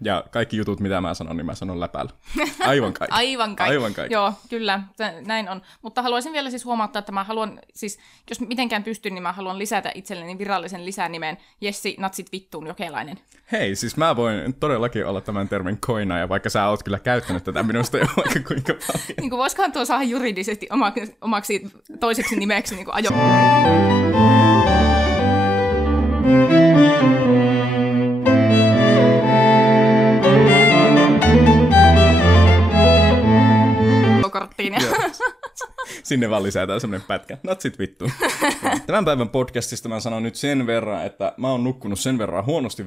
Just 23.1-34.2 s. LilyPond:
<<
  \new Staff \with { instrumentName = "Violin" } { \time 2/4 \key g \major \tempo 4 = 120 a''4 g''8 b''8 | a''4 g''8. fis''16 | g''4 r4 | \key a \minor c''8 e''8 d''8 c''8 |
b'4. r8 | c''8 e''8 d''8 b'8 | a'4. r8 | cis''8 f''8 e''8 d''8 |
fis''8 a''8 g''8 e''8 | d''8 f''8 e''8. b'16 | a'4 r4 | }
  \new Staff \with { instrumentName = "Violin" } { \time 2/4 \key g \major d''4 b'4 | c''4 d''4 | b'4. r8 | \key a \minor c'8 e'8 d'8 c'8 |
b4. r8 | e'4 e'4 | e'2 | g'16 a'16 g'16 a'16 f'16 d'16 f'16 d'16 |
a'16 b'16 a'16 b'16 g'16 e'16 g'16 e'16 | a'16 f'16 a'16 f'16 gis'16 b'16 gis'16 b'16 | e'16 a'16 e'16 a'16 a'8 g'8 | }
  \new Staff \with { instrumentName = "Viola" } { \time 2/4 \key g \major d16 fis16 b16 d'16 e16 g16 b16 e'16 | a16 c'16 e'16 g'16 fis16 a16 d'16 fis'16 | b16 d'16 g'16 b'16 g'16 d'16 b16 d'16 | \key a \minor c'8 e'8 d'8 c'8 |
b4. r8 | c'8 a8 gis4 | a2 | g16 a16 g16 a16 f16 a16 f16 a16 |
a16 b16 a16 b16 g16 b16 g16 b16 | f16 a16 f16 a16 gis16 b16 gis16 b16 | a16 c'16 a16 c'16 a16 c'16 a16 c'16 | }
  \new Staff \with { instrumentName = "Cello" } { \clef bass \time 2/4 \key g \major b,4 g,4 | a,4 d,4 | g,4 d,4 | \key a \minor c8 e8 d8 c8 |
b,4. r8 | a,4 b,4 | c2 | cis4 d4 |
dis,4 e,4 | f,4 e,4 | a,4 a,4 | }
>>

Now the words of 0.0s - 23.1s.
Ja kaikki jutut, mitä mä sanon, niin mä sanon läpällä. Aivan kaikki. Aivan kaikki. Aivan kaikki. Joo, kyllä, näin on. Mutta haluaisin vielä siis huomauttaa, että mä haluan, siis jos mitenkään pystyn, niin mä haluan lisätä itselleni virallisen lisänimen Jessi Natsit Vittuun Jokelainen. Hei, siis mä voin todellakin olla tämän termin koina, ja vaikka sä oot kyllä käyttänyt tätä minusta jo vaikka kuinka paljon. Niin kuin voisikohan tuo saada juridisesti omaksi, omaksi toiseksi nimeksi niin kuin